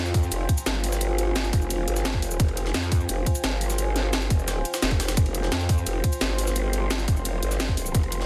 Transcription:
Already playing: wobble bass F2, ambient pad F4 C5 G5 G#5
0.06 snare, shaker
0.14 kick, open hi-hat, ride
0.23 shaker
0.32 wobble bass F1, closed hi-hat, ride, shaker
0.49 kick, closed hi-hat, ride
0.58 ride, shaker
0.66 wobble bass G1, snare, closed hi-hat, ride, shaker
0.84 open hi-hat, ride
0.92 snare, shaker
1.01 closed hi-hat, ride, shaker
1.18 closed hi-hat, ride
1.36 snare, closed hi-hat, ride, shaker
1.44 ride, shaker
1.53 wobble bass F1, kick, open hi-hat, ride
1.62 shaker
1.70 closed hi-hat, ride, shaker
1.88 wobble bass G1, closed hi-hat, ride
1.96 snare, shaker
2.05 snare, closed hi-hat, ride, shaker
2.14 kick, snare
2.22 open hi-hat, ride
2.31 shaker
2.40 wobble bass F1, kick, closed hi-hat, ride, shaker
2.48 ride
2.57 closed hi-hat, ride
2.66 snare
2.74 wobble bass F2, snare, closed hi-hat, ride, shaker
2.83 snare, shaker
2.92 kick, open hi-hat, ride
3.00 shaker
3.09 wobble bass F1, closed hi-hat, ride, shaker
3.26 kick, closed hi-hat, ride
3.35 ride, shaker
3.44 wobble bass G1, snare, closed hi-hat, ride, shaker
3.61 open hi-hat, ride
3.70 snare, shaker
3.78 closed hi-hat, ride, shaker
3.96 snare, closed hi-hat, ride
4.13 snare, closed hi-hat, ride, shaker
4.22 ride, shaker
4.30 wobble bass F1, kick, open hi-hat, ride
4.39 shaker
4.48 snare, closed hi-hat, ride, shaker
4.65 closed hi-hat, ride, shaker
4.74 snare, ride, shaker
4.82 wobble bass F1, snare, closed hi-hat, shaker
4.91 kick, ride
5.00 snare, open hi-hat, ride
5.08 snare, ride, shaker
5.17 wobble bass F1, ambient pad C6, kick, closed hi-hat, ride, shaker
5.26 ride
5.35 closed hi-hat, ride
5.43 snare
5.52 wobble bass F2, snare, closed hi-hat, ride, shaker
5.60 snare, shaker
5.69 kick, open hi-hat, ride
5.78 shaker
5.86 wobble bass F1, closed hi-hat, ride, shaker
6.04 kick, closed hi-hat, ride
6.12 ride, shaker
6.21 wobble bass G1, snare, closed hi-hat, ride, shaker
6.38 open hi-hat, ride
6.47 snare, shaker
6.56 closed hi-hat, ride, shaker
6.73 closed hi-hat, ride
6.91 snare, closed hi-hat, ride, shaker
6.99 ride, shaker
7.08 wobble bass F1, kick, open hi-hat, ride
7.17 shaker
7.25 closed hi-hat, ride, shaker
7.43 wobble bass G1, closed hi-hat, ride
7.51 snare, shaker
7.60 snare, closed hi-hat, ride, shaker
7.69 kick, snare
7.77 open hi-hat, ride
7.86 shaker
7.95 wobble bass F1, kick, closed hi-hat, ride, shaker
8.03 ride
8.12 closed hi-hat, ride
8.21 snare

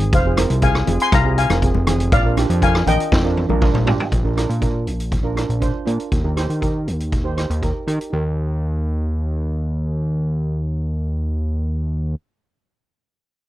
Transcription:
Already playing: analog synth bass G#1, steel pan C4 D#4 G#4
0.00 closed hi-hat
0.13 analog synth bass F1, steel pan C5 F5, kick, closed hi-hat
0.25 steel pan C4 F4 G#4
0.37 steel pan C4 F4 A#4, cross-stick, closed hi-hat, high conga
0.50 analog synth bass C2, closed hi-hat
0.62 steel pan C4 F4 G#4 F5 G#5, kick, closed hi-hat
0.75 cross-stick
0.87 analog synth bass F1, steel pan C4 F4 G#4, closed hi-hat, low conga
1.00 steel pan G#5 C6, closed hi-hat
1.12 analog synth bass C2, steel pan F5 A#5, kick, cross-stick, closed hi-hat, high conga
1.24 steel pan C4 F4 G#4
1.38 steel pan F5 G#5, closed hi-hat
1.50 analog synth bass F1, steel pan C4 F4 A#4, cross-stick, closed hi-hat, high conga, low conga
1.62 steel pan C4 F4 G#4, kick, closed hi-hat
1.74 analog synth bass F1, high conga
1.87 steel pan C4 F4 G#4, cross-stick, closed hi-hat, low conga
2.00 closed hi-hat
2.12 analog synth bass A#1, steel pan D5 F5, kick, closed hi-hat
2.24 steel pan D4 F4 A#4
2.37 steel pan D4 F4 G4, cross-stick, closed hi-hat, high conga
2.50 analog synth bass F2, closed hi-hat
2.61 steel pan D4 F4 A#4 F5 G#5, kick, closed hi-hat
2.75 cross-stick
2.86 analog synth bass A#1, steel pan D4 F4 A#4 D#5 G5, closed hi-hat, low conga
3.00 closed hi-hat
3.12 analog synth bass F2, kick, snare, high conga
3.24 steel pan D4 F4 A#4
3.37 high tom
3.49 analog synth bass A#1, steel pan D4 F4 A#4, high conga, low conga
3.61 steel pan D4 F4 A#4, kick, mid tom
3.74 analog synth bass A#1, mid tom, high conga
3.85 steel pan D4 F4 G4, floor tom
4.00 floor tom
4.12 analog synth bass A#1, kick, closed hi-hat
4.24 analog synth bass A#1, steel pan D4 F4 A#4
4.36 steel pan D4 F4 A#4, cross-stick, closed hi-hat
4.49 analog synth bass A#2, closed hi-hat
4.61 steel pan D4 F4 A#4, kick, closed hi-hat
4.87 analog synth bass A#1, closed hi-hat
5.00 closed hi-hat
5.12 kick, closed hi-hat
5.23 steel pan D4 F4 A#4
5.36 steel pan D4 F4 A#4, cross-stick, closed hi-hat
5.49 analog synth bass A#1, closed hi-hat
5.60 steel pan D4 F4 C5, kick, closed hi-hat
5.85 analog synth bass A#2, steel pan D4 F4 A#4, closed hi-hat
6.00 closed hi-hat
6.12 analog synth bass D#2, kick, closed hi-hat
6.23 analog synth bass D#2, steel pan D#4 G4 A#4
6.36 steel pan D#4 G4 C5, cross-stick, closed hi-hat
6.50 analog synth bass D#3, closed hi-hat
6.61 steel pan D#4 G4 A#4, kick, closed hi-hat
6.87 analog synth bass D#2, closed hi-hat
7.00 closed hi-hat
7.12 kick, closed hi-hat
7.24 steel pan D#4 G4 C5
7.36 steel pan D#4 G4 C5, cross-stick, closed hi-hat
7.50 analog synth bass D#2, closed hi-hat
7.62 steel pan D#4 G4 A#4, kick, closed hi-hat
7.87 analog synth bass D#3, steel pan D#4 G4 A#4, closed hi-hat
8.01 closed hi-hat
8.10 analog synth bass D#2, steel pan D#4 G4
8.15 steel pan A#4

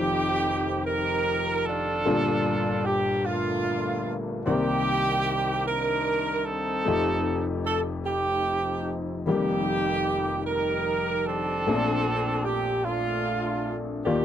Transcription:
Already playing: upright piano F1 F2 D#3 F4 G4 C5, horn section C4 D#4 G4
0.86 horn section D#4 G4 A#4
1.66 horn section D4 F4 A4
2.05 upright piano G1 G2 A#2 F4 G4 A4
2.86 horn section G4
3.25 horn section A3 A#3 F4
4.46 upright piano C2 C3 D#3 A#3 C4 D5, horn section A#3 D#4 G4
5.66 horn section D4 D#4 A#4
6.45 horn section C4 D#4 A4
6.85 upright piano F1 F2 A3 D#4 F4 G4
7.66 horn section A4
8.06 horn section C4 D#4 G4
9.26 upright piano F1 F2 D#3 G3 A#3 G4, horn section A#3 D#4 G4
10.47 horn section D#4 G4 A#4
11.26 horn section C4 D4 A4
11.67 upright piano A#1 A#2 A3 C4 C#4 A4
11.75 upright piano D4
12.45 horn section G4
12.85 horn section A3 D4 F4
14.05 upright piano D#2 D#3 A#3 F4 G4 D5, horn section A#3 D4 G4

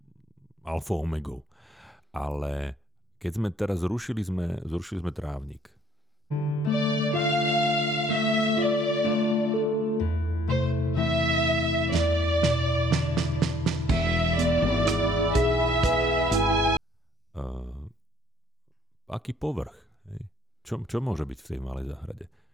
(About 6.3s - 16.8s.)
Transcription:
Already playing: tine electric piano D3, steel-string acoustic guitar D3 D4
6.65 steel-string acoustic guitar A3, tine electric piano A3
6.70 violin section D5
7.13 steel-string acoustic guitar A3 D4 F4, tine electric piano F4, violin section F5
8.09 steel-string acoustic guitar A3, tine electric piano A3, violin section E5
8.56 steel-string acoustic guitar F4, tine electric piano F4, violin section D5
9.04 steel-string acoustic guitar A3 D4 F4, tine electric piano A3
9.54 tine electric piano A4
10.00 tine electric piano E2, steel-string acoustic guitar E3
10.48 tine electric piano C3, steel-string acoustic guitar A3, violin section C5
10.96 tine electric piano E3, steel-string acoustic guitar A3 C4 E4, violin section E5
11.93 steel-string acoustic guitar E2, tine electric piano E2, violin section D5, snare
12.42 tine electric piano B2, steel-string acoustic guitar E4, snare
12.90 tine electric piano D3, steel-string acoustic guitar G#3 D4 E4, snare
13.17 snare
13.42 snare
13.66 snare
13.89 fretless electric bass E1, steel-string acoustic guitar E2 E4, tine electric piano E3, analog synth pad G#4 E5 B5 E6, violin section E5, kick, crash
14.38 steel-string acoustic guitar G#3 B3 E4, tine electric piano B3, violin section D5, closed hi-hat
14.62 fretless electric bass G#1
14.86 steel-string acoustic guitar B3, tine electric piano E4, cross-stick, closed hi-hat
15.34 fretless electric bass B1, tine electric piano G#4, violin section E5, kick, closed hi-hat
15.83 steel-string acoustic guitar G#3 B3 E4, tine electric piano B4, kick, closed hi-hat
16.31 fretless electric bass G#1, tine electric piano E4, violin section G#5, closed hi-hat

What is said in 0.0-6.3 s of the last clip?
alfa omegou. Ale keď sme teraz zrušili sme, zrušili sme trávnik,